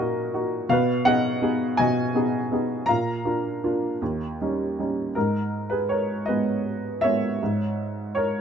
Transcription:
0.00 0.72 A#2 medium
0.00 0.34 A#3 soft
0.00 0.34 D#4 soft
0.00 0.34 F#4 medium
0.00 0.40 A#4 medium
0.00 0.72 D5 medium
0.00 0.72 D#5 medium
0.00 0.70 F5 medium
0.00 0.72 F#5 medium
0.34 0.63 A#3 soft
0.34 0.63 D#4 soft
0.34 0.63 F#4 medium
0.69 1.78 B2 medium
0.69 1.04 B4 medium
0.69 1.07 F5 medium
1.05 1.40 B3 soft
1.05 1.41 D#4 soft
1.05 1.41 G#4 medium
1.05 1.75 D#5 medium
1.05 1.80 F#5 loud
1.42 2.00 B3 medium
1.42 2.00 D#4 soft
1.42 2.00 G#4 medium
1.77 2.85 B2 medium
1.77 2.85 D#5 medium
1.77 2.91 G#5 medium
2.15 2.50 B3 soft
2.15 2.50 D#4 soft
2.15 2.51 G#4 medium
2.52 2.81 B3 soft
2.52 2.81 D#4 soft
2.52 2.81 G#4 soft
2.86 3.98 A#2 medium
2.86 4.36 F5 medium
2.86 4.35 A#5 medium
3.25 3.62 A#3 soft
3.25 3.62 D4 soft
3.25 3.63 F4 soft
3.64 3.94 A#3 soft
3.64 3.94 D4 soft
3.64 3.94 F4 soft
4.02 5.12 D#2 medium
4.41 4.77 G3 soft
4.41 4.77 C#4 soft
4.41 4.78 D#4 soft
4.79 5.09 G3 soft
4.79 5.09 C#4 soft
4.79 5.09 D#4 soft
5.15 7.37 G#2 soft
5.15 5.69 D#4 soft
5.15 5.73 A#4 medium
5.70 5.89 G#4 soft
5.70 5.90 B4 medium
5.89 6.25 A#4 soft
5.89 6.28 C#5 medium
6.26 7.00 G#3 soft
6.26 7.01 B3 soft
6.26 6.98 B4 medium
6.26 6.97 D#5 medium
7.01 7.40 G#3 soft
7.01 7.40 A#3 soft
7.01 7.40 B3 soft
7.01 8.13 C#5 medium
7.01 8.19 E5 medium
7.43 8.41 G#2 medium
8.15 8.41 A#4 medium
8.15 8.41 C#5 medium

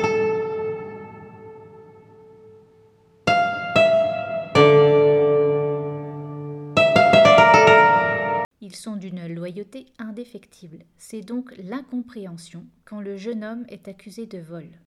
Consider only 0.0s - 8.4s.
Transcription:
0.04 1.94 A4 soft
3.27 3.82 F5 medium
3.76 5.25 E5 medium
4.55 7.94 D3 soft
4.55 6.72 D5 medium
6.77 7.02 E5 medium
6.96 7.19 F5 medium
7.13 8.45 E5 medium
7.25 8.45 D5 medium
7.38 7.60 A#4 medium
7.54 7.73 A4 medium
7.67 8.45 A#4 medium

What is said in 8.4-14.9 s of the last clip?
Ils sont d'une loyauté indéfectible. C'est donc l'incompréhension quand le jeune homme est accusé de vol.